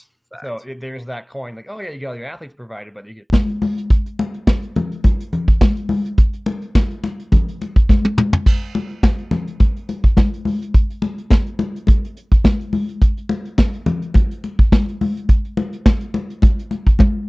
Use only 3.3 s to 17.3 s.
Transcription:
3.33 kick, snare, high conga
3.49 closed hi-hat
3.62 open hi-hat, high conga
3.78 closed hi-hat
3.90 kick, closed hi-hat
4.06 closed hi-hat
4.19 closed hi-hat, muted conga
4.34 closed hi-hat
4.47 kick, snare, high conga
4.62 closed hi-hat
4.75 closed hi-hat, muted conga, low conga
4.92 closed hi-hat
5.04 kick, closed hi-hat, muted conga
5.20 closed hi-hat
5.32 closed hi-hat, low conga
5.48 kick, closed hi-hat
5.61 kick, snare, high conga
5.77 closed hi-hat
5.89 open hi-hat, high conga
6.05 closed hi-hat
6.17 kick, closed hi-hat
6.33 closed hi-hat
6.46 closed hi-hat, muted conga
6.62 closed hi-hat
6.75 kick, snare, high conga
6.90 closed hi-hat
7.03 snare, closed hi-hat, muted conga
7.20 closed hi-hat
7.32 kick, closed hi-hat, muted conga, low conga
7.48 closed hi-hat
7.61 closed hi-hat, muted conga
7.76 kick, closed hi-hat
7.89 kick, snare, high conga
8.05 high tom
8.18 mid tom, high conga
8.33 floor tom
8.46 kick, crash
8.62 closed hi-hat
8.75 closed hi-hat, muted conga
8.90 closed hi-hat
9.03 kick, snare, high conga
9.18 closed hi-hat
9.31 snare, closed hi-hat, muted conga, low conga
9.47 closed hi-hat
9.60 kick, closed hi-hat, muted conga
9.76 closed hi-hat
9.88 closed hi-hat, muted conga
10.04 kick, closed hi-hat
10.17 kick, snare, high conga
10.34 closed hi-hat
10.45 open hi-hat, high conga
10.62 closed hi-hat
10.74 kick, closed hi-hat
10.90 closed hi-hat
11.02 closed hi-hat, muted conga
11.18 closed hi-hat
11.30 kick, snare, high conga
11.46 closed hi-hat
11.59 closed hi-hat, muted conga
11.76 closed hi-hat
11.87 kick, closed hi-hat, muted conga
12.05 closed hi-hat
12.17 closed hi-hat
12.32 kick, closed hi-hat
12.44 kick, snare, high conga
12.60 closed hi-hat
12.73 open hi-hat, high conga
12.89 closed hi-hat
13.01 kick, closed hi-hat
13.17 closed hi-hat
13.29 closed hi-hat, muted conga
13.45 closed hi-hat
13.58 kick, snare, high conga
13.73 closed hi-hat
13.86 closed hi-hat, muted conga, low conga
14.02 closed hi-hat
14.14 kick, closed hi-hat, muted conga
14.31 closed hi-hat
14.44 closed hi-hat, muted conga
14.59 kick, closed hi-hat
14.72 kick, snare, high conga
14.89 closed hi-hat
15.01 open hi-hat, high conga
15.17 closed hi-hat
15.29 kick, closed hi-hat
15.45 closed hi-hat
15.57 closed hi-hat, muted conga
15.73 closed hi-hat
15.86 kick, snare, high conga
16.01 closed hi-hat
16.14 closed hi-hat, muted conga
16.30 closed hi-hat
16.42 kick, closed hi-hat, muted conga
16.59 closed hi-hat
16.71 closed hi-hat, muted conga
16.87 kick, closed hi-hat
16.99 kick, high tom, high conga

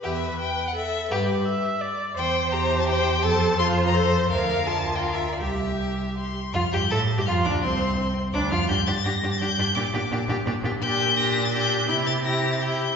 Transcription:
0.03 E2 G4 B4 E5
0.39 G5
0.67 F#5
0.75 A4 E5
1.10 G2 G4 B4
1.45 E5
1.81 D5
2.16 E2 C5 G5
2.52 G4 C5 A#5
2.79 A5
2.88 C5 G5
3.23 F2 A4 C5 A5
3.59 F4 C5 C6
3.87 A#5
3.94 A4 C5
4.30 D2 A#4 F5
4.66 F4 A5
4.95 G5
5.03 A#4 F5
5.14 E5
5.32 D5
5.40 C2 G4 E5
6.17 C6
6.54 F2 F4 F6
6.72 G2 G4 G6
6.91 A2 A4 A6
7.18 G2 G4 G6
7.26 F2 F4 F6
7.45 D2 D4 D6
7.63 C2 C4 C6
8.33 D2 D4 D6
8.51 F2 F4 F6
8.68 G2 D4 G4 G6
8.86 G2 D4 G4 A6
9.04 G2 D4 G4 A#6
9.22 G2 D4 G4
9.32 A6
9.39 G2 D4 G4 G6
9.58 G2 D4 G4
9.75 A#2 D4 G4 D6
9.93 A#2 D4 G4
10.11 A#2 D4 G4
10.28 A#2 D4 G4
10.46 A#2 D4 G4
10.63 A#2 D4 G4
10.81 A#2 D4 G4 G6
11.17 D4 G4 A#6
11.45 A6
11.53 D4 G4 G6
11.88 C3 E4 G4 G6
12.06 A6
12.24 E4 G4 A#6
12.52 A6
12.60 E4 G4 G6

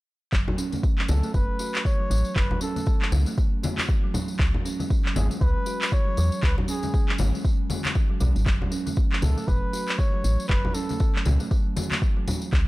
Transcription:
0.32 F#1 F#3, kick, clap, tambourine
0.48 low conga
0.58 C#4, tambourine
0.72 A3, tambourine, high conga
0.83 kick, tambourine
0.98 F#3, clap
1.08 C#2 A4, tambourine, high conga
1.23 A3, tambourine
1.34 F#1 B4, kick, tambourine
1.59 F#4, tambourine
1.75 clap, tambourine
1.85 E3 C#5, kick, tambourine
2.00 F#3
2.10 A1 F#3, tambourine
2.25 tambourine
2.36 F#1 F#3 B4, kick, clap, tambourine
2.51 low conga
2.61 C#4 A4, tambourine
2.76 A3, tambourine, high conga
2.86 kick, tambourine
3.02 F#3, clap
3.12 C#2, tambourine, high conga
3.26 A3, tambourine
3.38 kick, tambourine
3.63 F#4, tambourine, high conga
3.78 clap, tambourine, high conga
3.89 E3, kick, tambourine
4.04 F#3
4.14 F#3, tambourine, low conga
4.28 tambourine
4.39 C#2 F#3, kick, clap, tambourine
4.54 low conga
4.65 C#4, tambourine
4.80 G#3, tambourine, high conga
4.90 kick, tambourine
5.05 F#3, clap
5.16 G#1 G#4, tambourine, high conga
5.31 G#3, tambourine
5.41 C#2 B4, kick, tambourine
5.66 F#4, tambourine
5.82 clap, tambourine
5.92 E3 C#5, kick
6.07 F#3
6.17 E2 F#3, tambourine
6.32 tambourine
6.43 C#2 F#3 B4, kick, clap, tambourine
6.58 low conga
6.68 C#4 G#4, tambourine
6.83 G#3, tambourine, high conga
6.94 kick, tambourine
7.08 F#3, clap
7.18 G#1, tambourine, high conga
7.34 G#3, tambourine
7.45 kick, tambourine
7.70 F#4, tambourine, high conga
7.84 clap, tambourine, high conga
7.95 E3, kick, tambourine
8.10 F#3
8.20 B1 F#3, tambourine, low conga
8.36 G#1, tambourine
8.46 F#1 F#3, kick, clap, tambourine
8.62 low conga
8.71 C#4, tambourine
8.86 A3, tambourine, high conga
8.96 kick, tambourine
9.12 F#3, clap
9.22 C#2 A4, mid tom, tambourine, high conga
9.37 A3, tambourine
9.47 F#1 F#3 B4, kick, mid tom, tambourine
9.73 F#4, tambourine
9.88 clap, tambourine
9.98 E3 C#5, kick, tambourine
10.14 F#3
10.24 A1, tambourine
10.40 tambourine
10.48 F#1 F#3 B4, kick, clap, tambourine
10.65 low conga
10.74 C#4 A4, tambourine
10.89 A3, tambourine, high conga
11.00 kick, tambourine
11.15 F#3, clap
11.25 C#2, mid tom, tambourine, high conga
11.40 A3, tambourine
11.51 F#3, kick, tambourine
11.76 F#4, tambourine, high conga
11.91 clap, tambourine, high conga
12.02 E3, kick, tambourine
12.17 F#3
12.28 tambourine, low conga
12.42 tambourine
12.53 C#2 F#3, kick, clap, tambourine

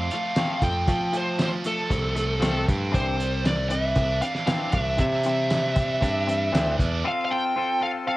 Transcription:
Already playing: F3 A3 C4 F5
0.11 F3 A3 F5, closed hi-hat
0.36 F3 A3 C4, snare, closed hi-hat, tambourine
0.62 F2 F3 A3 C4 G5, kick, closed hi-hat
0.88 F3 A3, kick, closed hi-hat
1.13 F3 A3, closed hi-hat
1.17 C5
1.39 F3 A3 C5, snare, closed hi-hat, tambourine
1.65 F3 A3 A4, closed hi-hat
1.90 C2 F3 A3 C4, kick, closed hi-hat
2.15 F3 A3, closed hi-hat
2.40 F3 A3 C4, snare, closed hi-hat, tambourine
2.66 G2 F3 A3 C4, kick, closed hi-hat
2.91 C2 C3 E3 C4 D4 C5, kick, closed hi-hat
3.17 E3 G3 C4, closed hi-hat
3.44 E3 C4 D5, snare, closed hi-hat, tambourine
3.69 E3 G3 C4 E5, closed hi-hat
3.95 C2 E3 C4 D4, kick, closed hi-hat
4.21 E3 G3 C4 F5, closed hi-hat
4.35 snare
4.47 E3 C4 D4 F5, snare, closed hi-hat, tambourine
4.72 C2 E3 C4 D4 E5, kick, closed hi-hat
4.97 C3 E3 C4 E5, kick, closed hi-hat
5.23 E3 G3 C4, closed hi-hat
5.50 E3 C4, snare, closed hi-hat, tambourine
5.76 E3 G3 C4, kick, closed hi-hat
6.01 G2 E3 C4 D4, kick, closed hi-hat
6.27 E3 G3 C4, closed hi-hat
6.52 D2 E3 C4 D4, snare, closed hi-hat, tambourine
6.78 E2 E3 C4 D4, kick, closed hi-hat
7.04 C4 F4 A4 C5 A5 C6
7.08 F5
7.25 F5
7.31 C4 F4 A4 G5
7.56 C4 F4 A4
7.81 C4 F4 A4 F5
8.07 C4 F4 A4 F5

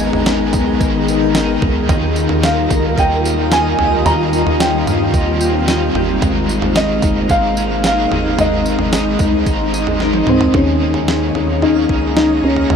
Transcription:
Already playing: G#1 G#2 D#3 G#3 B3 D#4 G#4 A#4 D#5 G5
0.00 B3, tambourine
0.13 G#1, floor tom
0.26 G#3 B3 D#4 D#5, snare, tambourine
0.30 D#4 A#4
0.53 B1 B3, kick, floor tom, tambourine
0.80 G#1 G#3 B3 D#4 A#4, kick, tambourine
0.85 A#4
1.08 D#4, tambourine
1.33 G#3 B3 A#4, snare, tambourine
1.37 D#4 A#4
1.62 C#2 D#4, kick, floor tom
1.88 D#2 D#3 G3 A#3 D#4 F4 A#4 D#5, kick, floor tom, tambourine
1.92 F4
2.16 D#4, tambourine
2.29 D#2, floor tom
2.42 G3 A#3 D#4 G4 F5, snare, tambourine
2.48 F4
2.70 C#2 D#4, kick, floor tom, tambourine
2.96 D#2 G3 A#3 D#5 G5, kick, tambourine
3.00 D#4 F4
3.25 G4, tambourine
3.50 G3 A#3 D#5 G#5, snare, tambourine
3.55 D#4 F4
3.79 C#2 G4, floor tom
4.05 D#2 D#3 G3 A#3 C4 D#4 D#5 A#5, floor tom, tambourine
4.09 F4
4.33 D#4, tambourine
4.46 D#2, floor tom
4.58 G3 A#3 G4 G5, snare, tambourine
4.63 D#4 F4
4.87 G2 D#4, floor tom, tambourine
5.12 D#2 G3 A#3 D#5, kick, tambourine
5.16 D#4 F4
5.41 G4, tambourine
5.66 G3 A#3 D#4 D#5, snare, tambourine
5.72 F4
5.94 G1 G4, floor tom
6.21 G#1 C3 G#3 A#3 C4 D#4 C5 F5, kick, floor tom, tambourine
6.25 A#4
6.48 D#4, tambourine
6.62 G#1, floor tom
6.74 G#3 C4 G#4 D#5, snare, tambourine
6.78 D#4 A#4
7.02 G1 D#4, kick, floor tom, tambourine
7.28 G#1 G#3 C4 C5 F5, kick, tambourine
7.32 D#4 A#4
7.57 G#4, tambourine
7.83 G#3 C4 C5 F5, snare, tambourine
7.87 D#4 A#4
8.11 G1 G#4, floor tom
8.37 G#1 G#3 C4 D#4 C5 D#5, floor tom, tambourine
8.41 A#4
8.65 D#4, tambourine
8.79 G#1, floor tom
8.90 G#3 C4 D#4 G#4 D#5, snare, tambourine
8.96 A#4
9.19 C2 D#4, kick, floor tom, tambourine
9.45 G#1 G#3 C4 C5, kick, tambourine
9.50 D#4 A#4
9.74 G#4, tambourine
9.87 floor tom
9.99 G#3 C4 A#4, snare
10.03 D#4 A#4
10.13 C5, high tom
10.27 C#2 C4 G#4, mid tom
10.41 floor tom
10.52 D#2 D#3 A#3 C#4 G#4 C#5 D#5 A#5, kick, floor tom
10.58 C#4 G#4
10.82 A#3
10.94 floor tom
11.08 G#4 F5, snare
11.35 D#2 C#4, floor tom
11.61 D#3 A#3 C#4 D#4, floor tom
11.66 G#4
11.89 C#2 G#4, kick
12.16 C#4 D#4, snare
12.43 C#2 A#3 C#4 G#4
12.48 A#3
12.56 floor tom
12.68 D#2 D#3 A#3 C#5, floor tom

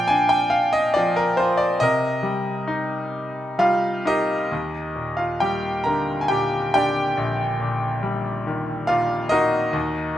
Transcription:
Already playing: A#2 F3 D5 F5 G5 G#5
0.08 D4 G#5
0.29 G5
0.50 F5
0.73 D#5
0.94 F3 D5
1.16 A#4
1.37 F4 C5
1.57 D5
1.80 C3 A#4 D#5
2.23 G3
2.68 D#4
3.59 G3 F4 F5
4.05 D#4 G4 A#4 D#5
4.52 D#2
4.96 A#2
5.17 F4 F5
5.40 G3 G4 G5
5.84 D3 A#4 A#5
6.21 G#5
6.28 A#2 G4 G5
6.74 D3 G4 D5 G5
7.17 A#1
7.60 A#2
8.03 G3
8.47 D#3
8.87 A#2 F4 F5
9.29 D#4 F#4 A#4 D#5
9.73 D#2

